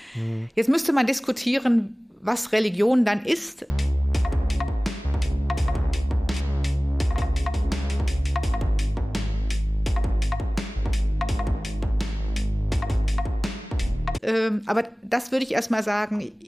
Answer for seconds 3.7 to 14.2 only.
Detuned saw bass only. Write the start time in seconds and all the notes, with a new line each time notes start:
Already playing: C#2
5.04 C#2
5.39 C#2
5.57 C#2
5.93 C#2
6.47 C#2
7.54 C#2
7.90 C#2
8.43 G#1
8.79 G#1
9.33 G#1
10.75 G#1
11.11 G#1
11.29 G#1
11.65 G#1
12.18 G#1
13.79 D#1
14.15 C#2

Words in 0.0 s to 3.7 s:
Mhm. Jetzt müsste man diskutieren, was Religion dann ist.